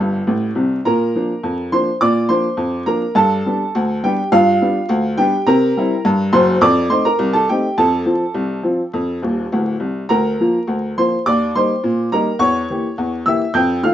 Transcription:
upright piano
Already playing: G1 G2 F5
0.27 A1 A2
0.55 C2 C3
0.85 A#2 A#4 A#5
1.15 F3 A#3 D4
1.43 F2
1.72 F3 A#3 D4 C5 C6
2.01 A#2 D5 D6
2.29 F3 A#3 D4 C5 C6
2.57 F2
2.86 F3 A#3 D4 A#4 A#5
3.15 G2 A4 A5
3.46 G3 B3 D4
3.75 D2
4.03 G3 B3 D4 G4 G5
4.32 G2 F4 F5
4.61 G3 B3 D4
4.89 D2
5.18 G3 B3 D4 G4 G5
5.47 C3 A#4 A#5
5.77 G3 C4 E4
6.05 G2
6.33 F#1 F#2 C5 C6
6.61 F2 D5 D6
6.90 A3 C4 D#4 C5 C6
7.05 A#4 A#5
7.19 C2
7.33 A4 A5
7.49 A3 C4 D#4 G4 G5
7.78 F2 A4 A5
8.06 F3 C4 F4
8.34 C2
8.63 F3 C4 F4
8.94 F2
9.23 D#1 D#2
9.52 D1 D2
9.80 C2
10.09 D2 A#4 A#5
10.40 F3 A#3 F4
10.68 D2
10.98 F3 A#3 F4 C5 C6
11.26 D#2 D5 D6
11.55 G3 A#3 D#4 C5 C6
11.84 A#2
12.12 G3 A#3 D#4 A#4 A#5
12.39 E2 C#5 C#6
12.70 E3 A#3 G4
12.98 E2
13.26 E3 A#3 G4 E5 E6
13.54 F2 G5 G6
13.83 D#3 A3 F4 F5 F6

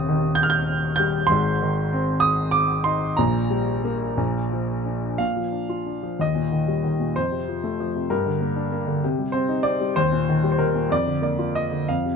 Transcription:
grand piano
Already playing: D#1 D#2 C3 D#6
0.09 D#3
0.35 G6
0.43 F6
0.50 G6
0.96 G3 G6
1.27 G#1 G#2 C6
1.62 D#3
1.93 C4
2.20 D#6
2.51 D6
2.84 D#4 C6
3.17 A#1 A#2 A#5
3.50 G3
3.84 A#3
4.17 A#1 A#2
4.52 F3
4.86 D4
5.18 A#2 F5
5.37 F3
5.52 D4
5.69 F4
5.86 D4
6.03 F3
6.19 D#2 D#5
6.35 A#2
6.52 D#3
6.68 G3
6.84 D#3
7.00 A#2
7.16 F2 C5
7.32 C3
7.49 F3
7.64 A3
7.80 F3
7.96 C3
8.10 G2 A#4
8.26 D3
8.41 A#3
8.56 D4
8.72 A#3
8.87 D3
9.04 C3
9.19 G3
9.32 C4 C5
9.49 D#4
9.63 C4 D5
9.81 G3
9.96 D#2 C5
10.12 A#2
10.29 D#3
10.43 G3
10.52 C5
10.58 D#3 A#4
10.74 A#2
10.90 F2 D5
11.06 D3
11.22 A#3 D5
11.39 F4
11.55 D#5
11.71 D3
11.88 F2 F5
12.05 C3

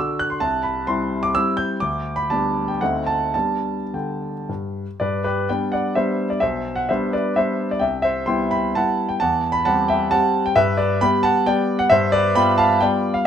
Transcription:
grand piano
Already playing: D3 D4 E6
0.00 F#4
0.19 F#6
0.30 C6
0.40 C2 A5
0.63 B5
0.87 G3 C4 E4 C6
1.23 D6
1.35 G3 C4 E4 E6
1.57 G6
1.80 D2 D6
2.16 B5
2.30 G3 B3 D4 A5
2.68 G5
2.81 D2 A3 C4 D#4 F#5
3.07 A5
3.34 G3 B3 D4 A5
3.94 D3 G5
4.49 G2
5.00 G2 B4 D5
5.24 G4 B4
5.49 G3 B3 D4 D5 G5
5.72 D5 F#5
5.95 G3 B3 D4 C5 E5
6.30 D5
6.40 B1 C5 E5
6.76 F#5
6.89 G3 B3 D4 C5 E5
7.13 B4 D5
7.36 G3 B3 D4 C5 E5
7.71 D5
7.79 C2 E5 G5
8.02 C5 E5
8.26 G3 B3 E4 G5 C6
8.51 G5 B5
8.75 G3 B3 E4 F#5 A5
9.09 G5
9.20 E2 F#5 A5
9.52 B5
9.65 G3 C4 G4 F#5 A5
9.88 E5 G5
10.10 G3 C4 G4 F#5 A5
10.46 G5
10.56 G2 B4 E5
10.77 B4 D5
11.01 G3 B3 G4 G5 B5
11.23 F#5 A5
11.46 G3 B3 G4 D5 G5
11.79 F#5
11.90 G2 C5 E5
12.12 B4 D5
12.35 G3 B3 F4 G5 B5
12.58 F5 A5
12.81 G3 B3 F4 D5 G5
13.14 F5

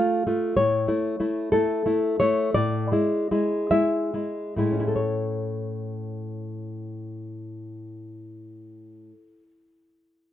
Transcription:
nylon-string guitar
Already playing: A3 F4 F5
0.27 A3 F4
0.57 A2 C#5
0.88 A3 E4
1.20 A3 E4
1.52 A3 E4 A4
1.86 A3 E4
2.20 A3 E4 C#5
2.54 A2 D5
2.92 G#3 E4
3.31 G#3 E4
3.71 G#3 E4 E5
4.14 G#3 E4
4.57 A2 G#3 E4
4.72 C#4
4.80 E4
4.88 A4
4.96 C#5

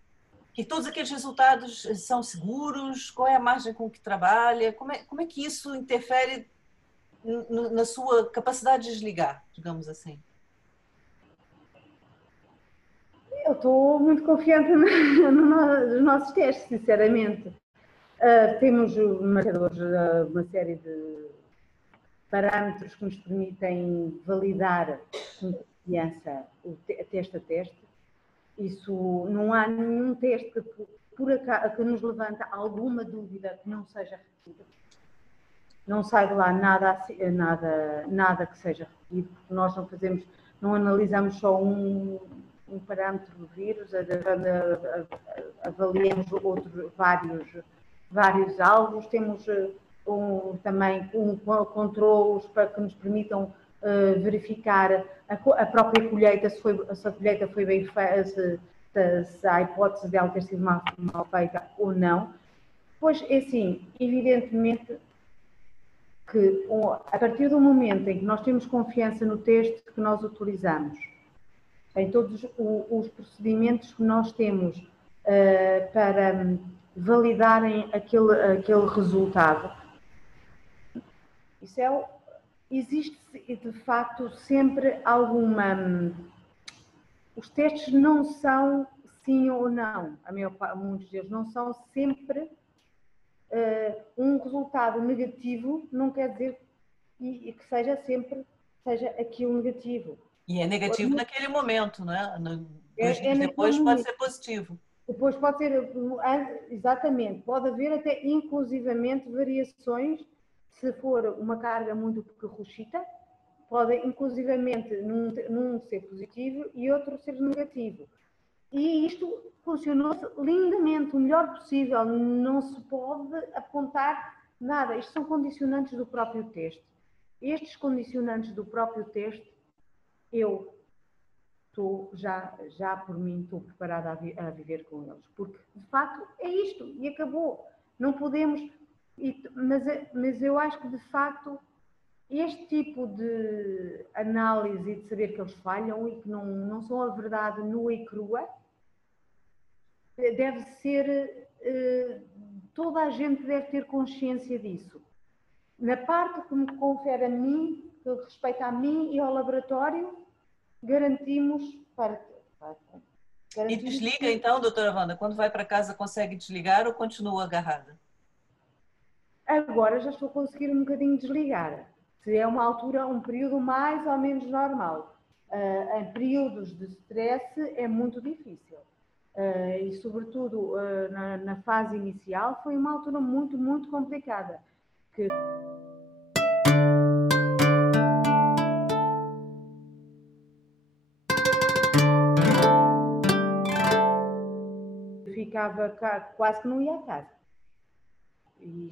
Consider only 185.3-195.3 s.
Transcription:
guzheng
Already playing: E3 C4 E4 D5 E5 G5
186.36 E5
186.65 D3 D5
187.31 C5
187.59 D3 D5
187.93 A3
188.24 D4
188.57 E4
188.79 C#5
188.89 A4
189.07 C5
191.30 C5
191.37 C5
191.45 C5
191.52 C5
191.61 C5
191.69 C5
191.76 C5
191.83 C5
191.93 D3
191.98 D5
192.37 E3
192.41 G3 A3
192.47 C4 D4
192.54 E4 G4
192.62 A4
193.24 G3
193.29 G4
193.65 C6 D6
193.72 A5
193.76 E5 G5
193.84 C5 D5
193.91 A4

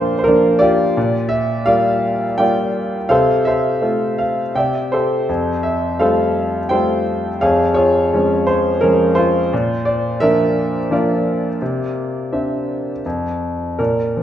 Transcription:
grand piano
Already playing: A#2 F3 A#3 D4 F4 A#4 C5 D5 F5
0.19 C5
0.24 F3 A#3 A#4
0.28 D4
0.59 F4 G4 D5
0.97 A#2
1.29 E5
1.66 G3 A#3 F4 D5 F5
2.38 G3 A#3 F4 D5 G5
3.09 C3 A4 C5 F5
3.45 A4 C5 E5
3.81 A3 C4 F4
4.18 F5
4.55 C3 D5 E5 G5
4.92 G4 A4 C5
5.29 F2
5.63 E5
5.99 G3 A3 F4 A4 C5 F5
6.69 G3 A3 F4 C5 G5
7.41 F2 G#4 C#5 F5
7.74 F4 G#4 C#5
8.13 F3 G#3 C#4
8.47 C5
8.81 F3 G#3 C#4 A#4
9.15 F4 C5
9.53 A#2
9.85 D5
10.20 F3 A#3 D4 A#4 E5
10.91 F3 A#3 D4 F4 A#4 D5
11.62 C3
12.32 C4 D4 E5
13.06 F2
13.79 A#2 A#4
14.17 F3

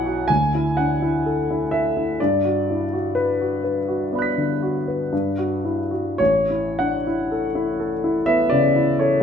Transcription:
grand piano
Already playing: B1 E4 F#4 F#5 G#5
0.06 F#4
0.28 D2 G#5
0.55 E4
0.77 D4 F#5
1.02 E4
1.26 A4
1.50 E4
1.71 A4 E5
1.97 E4
2.20 G2 D5
2.45 F#4
2.70 E4
2.93 F#4
3.15 B4
3.41 F#4
3.64 B4
3.88 F#4
4.12 B3 D5 B5
4.19 F#6 B6
4.38 D3
4.63 F#4
4.88 B4
5.12 G2
5.38 F#4
5.65 E4
5.91 F#4
6.18 A1 C#5
6.50 E4
6.79 D4 F#5
7.07 E4
7.32 A4
7.55 E4
7.80 A4
8.04 E4
8.26 B3 E5
8.49 C#3 D5
8.76 E4
8.99 A4 C#5

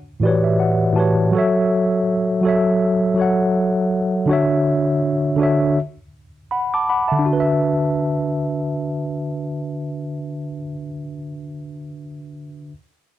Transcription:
tine electric piano
0.20 A2 E3 F#4 D5
0.24 G4 B4 C#5
0.44 E5
0.60 F#5
0.93 A2 E3 F#4 A5
0.97 G4 B4 C#5
1.31 F#3 F#4 A4
1.37 C#5 E5
2.41 F#3 F#4 A4
2.46 C#5 E5
3.14 F#3 F#4 A4
3.20 C#5 F#5
4.26 D3 D4 F#4
4.31 C#5 E5
5.36 D3 D4 F#4
5.41 C#5 E5
6.51 F#5 B5
6.74 A5 D6
6.89 F#5 B5
7.08 D3 E5 A5
7.19 D4
7.26 F#4
7.33 B4
7.40 E5

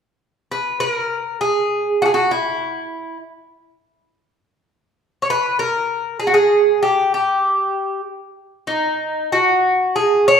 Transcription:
bouzouki
0.52 B4
0.80 A#4
1.41 G#4
2.02 F#4 G#4
2.14 F#4
2.31 E4
5.22 C#5
5.30 B4
5.59 A#4
6.20 G#4
6.27 F#4
6.34 G#4
6.83 G4
7.14 G4
8.67 D#4
9.32 F#4
9.96 G#4
10.28 C#5

